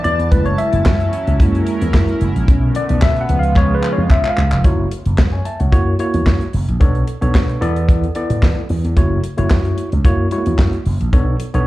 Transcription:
Already playing: D3 E3 B3 A5
0.04 E2 D5, closed hi-hat
0.19 E2, closed hi-hat
0.32 F#1 F#3 G#3 A3 C#4 E4 B4, kick, closed hi-hat
0.46 C#5, closed hi-hat
0.58 E5, closed hi-hat
0.73 F#1, closed hi-hat
0.86 F#2, kick, snare, clap
1.00 closed hi-hat
1.13 closed hi-hat
1.27 C#2, closed hi-hat
1.40 F#2 G#3 A#3 E4 A#4, kick, closed hi-hat
1.55 closed hi-hat
1.67 closed hi-hat
1.81 E2, closed hi-hat
1.94 F#2, kick, snare, clap
2.08 closed hi-hat
2.21 F#1, closed hi-hat
2.36 A#1, closed hi-hat
2.48 B1 D3 A3 B3 C#4, kick, closed hi-hat
2.75 D5, closed hi-hat
2.89 B1, closed hi-hat
3.02 B2 E5, kick, snare, clap
3.16 closed hi-hat
3.21 F#5
3.29 C#2 C#3 F3 G#3 B3 F4, closed hi-hat
3.39 F5
3.43 closed hi-hat
3.56 C#5, kick, clap
3.75 B4
3.83 clap
3.93 C#5
3.98 F2
4.10 C#3 E5, kick, clap
4.25 clap
4.29 F5
4.38 C#2, clap
4.52 F1, clap
4.64 F#1 A3 E4 F#4 C#5, kick, closed hi-hat
4.91 closed hi-hat
5.06 F#1, closed hi-hat
5.18 F#2, kick, snare, clap
5.33 C#5 G#5
5.45 E5 A5, closed hi-hat
5.60 C#2 C#5 F#5, closed hi-hat
5.72 F#2 A#3 E4 F#4 C#5, kick, closed hi-hat
5.99 A#3 E4 F#4 C#5, closed hi-hat
6.14 E2, closed hi-hat
6.26 F#2, kick, snare, clap
6.41 closed hi-hat
6.53 F#1, open hi-hat
6.68 A#1, closed hi-hat
6.80 B1 B3 D4 A4 C#5, kick, closed hi-hat
6.95 closed hi-hat
7.08 closed hi-hat
7.21 B1 B3 D4 A4 C#5, closed hi-hat
7.35 B2, kick, snare, clap
7.49 closed hi-hat
7.61 E2 B3 E4 A4 D5, closed hi-hat
7.76 closed hi-hat
7.89 kick, closed hi-hat
8.04 closed hi-hat
8.15 B3 E4 A4 D5, closed hi-hat
8.30 A2, closed hi-hat
8.42 E3, kick, snare, clap
8.69 E2, open hi-hat
8.84 E2, closed hi-hat
8.96 F#1 A3 E4 F#4 C#5, kick, closed hi-hat
9.24 closed hi-hat
9.37 F#1 A3 E4 F#4 C#5, closed hi-hat
9.50 F#2, kick, snare, clap
9.65 closed hi-hat
9.78 closed hi-hat
9.92 C#2, closed hi-hat
10.05 F#2 A#3 E4 F#4 C#5, kick, closed hi-hat
10.31 G#3 E4 F#4 C#5, closed hi-hat
10.38 A#3
10.46 E2, closed hi-hat
10.59 F#2, kick, snare, clap
10.73 closed hi-hat
10.86 F#1, open hi-hat
11.00 A#1, closed hi-hat
11.13 B1 B3 D4 A4 C#5, kick, closed hi-hat
11.40 closed hi-hat
11.54 B1 B3 D4 A4 C#5, closed hi-hat

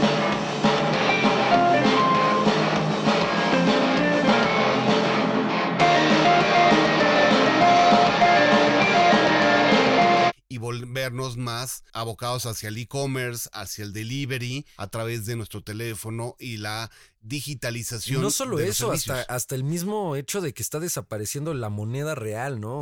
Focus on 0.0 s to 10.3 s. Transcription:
0.02 G1 G2 D3, snare, open hi-hat
0.17 G1 G2 D3 G3, open hi-hat
0.32 G1 G2 D3, kick, open hi-hat
0.48 G1 G2 D3, open hi-hat
0.63 D2 G2 D3 G3, snare, open hi-hat
0.78 D#2 G2 D3, kick, open hi-hat
0.93 F1 F2 C3 F3, kick, crash
1.08 F1 F2 C3 G4 G5, open hi-hat
1.23 F1 F2 C3, snare, open hi-hat
1.38 F1 F2 C3 F3, open hi-hat
1.51 F1 F2 C3 F4 F5, kick, open hi-hat
1.69 F1 F2 C3, open hi-hat
1.74 D4 D5
1.81 C2 F2 C3 C4 C5, snare, open hi-hat
1.86 F3
1.97 G1 C5 C6, kick, open hi-hat
2.01 F2 C3
2.15 G#1 G#2 D#3 G#3, kick, open hi-hat
2.30 G#1 G#2 D#3, open hi-hat
2.45 G#1 G#2 D#3, snare, open hi-hat
2.60 G#1 G#2 D#3 G#3, open hi-hat
2.76 G#1 G#2 D#3, kick, open hi-hat
2.91 G#1 G#2 D#3, open hi-hat
3.06 A1 G#2 D#3 G#3, snare, open hi-hat
3.21 A#1 A#2 F3 A#3, kick, open hi-hat
3.36 A#1 A#2 F3 A#3, open hi-hat
3.52 A#1 A#2 F3 C4 C5, open hi-hat
3.67 A#1 A#2 F3, snare, open hi-hat
3.82 A#1 A#2 F3 A#3, open hi-hat
3.97 A#1 A#2 F3 D4 D5, kick, open hi-hat
4.12 A#1 A#2 F3, open hi-hat
4.23 C4 C5
4.27 F1 A#2 F3 A#3, snare, open hi-hat
4.32 A#4
4.42 F1 F2 C3 F3 A3 A4, kick, crash
4.57 F1 F2 C3 F3
4.73 F1 F2 C3, open hi-hat
4.88 F1 F2 C3, snare, open hi-hat
5.03 F1 F2 C3 F3, open hi-hat
5.20 F2 C3
5.35 F2 C3
5.50 F2 C3 F3
5.66 F2 C3
5.79 D#2 D#3 G3 A#3 D#4 F4 F5, kick, crash
5.95 D#2 D#4 D#5, crash
6.10 D#2, snare, crash
6.25 D#2 F4 F5, kick, crash
6.40 A#1 G4 G5, kick, crash
6.55 D#2 D#3 A#3 D#4 F4 F5, crash
6.69 D#2 D#3 A#3 D#4 D#5, snare, crash
6.74 D#4
6.85 D#4 D#5, kick, crash
7.00 F1 F2 C3 F3 A3 C4 D4 F4 D5, kick, crash
7.15 F1 D4 D5, crash
7.30 F1 C4 C5, snare, crash
7.46 F1 D#4 D#5, kick, crash
7.61 C2 F4 F5, kick, crash
7.76 F1 F2 C3 F3, crash
7.91 F1 F2 C3 F3, snare, crash
8.06 F1 A#2 F3 A#3 D4 F4, kick, crash
8.21 F1 F4 F5, crash
8.35 F1 D4 D5, crash
8.51 F1, snare, crash
8.67 F1, kick, crash
8.80 C2 A#2 F3 G4 G5, kick, crash
8.85 A#3
8.95 F1 F3 A#3 F4 F5, crash
9.00 A#2
9.11 F1 D#4 D#5, snare, crash
9.25 A#2 F3 D4 D#4 D#5, kick, crash
9.29 A#3 F4
9.40 F1 D4 D5, kick, crash
9.56 F1, crash
9.68 F1 C4 C5, snare, crash
9.86 F1, kick, crash
9.98 C2 A#2 F4 F5, kick, crash
10.03 F3 A#3
10.16 F1 A#2 F3 A#3, crash

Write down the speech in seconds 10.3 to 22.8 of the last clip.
y volvernos más abocados hacia el e-commerce, hacia el delivery, a través de nuestro teléfono y la Y digitalización. no solo de los eso, hasta, servicios. hasta el mismo hecho de que está desapareciendo la moneda real, ¿no?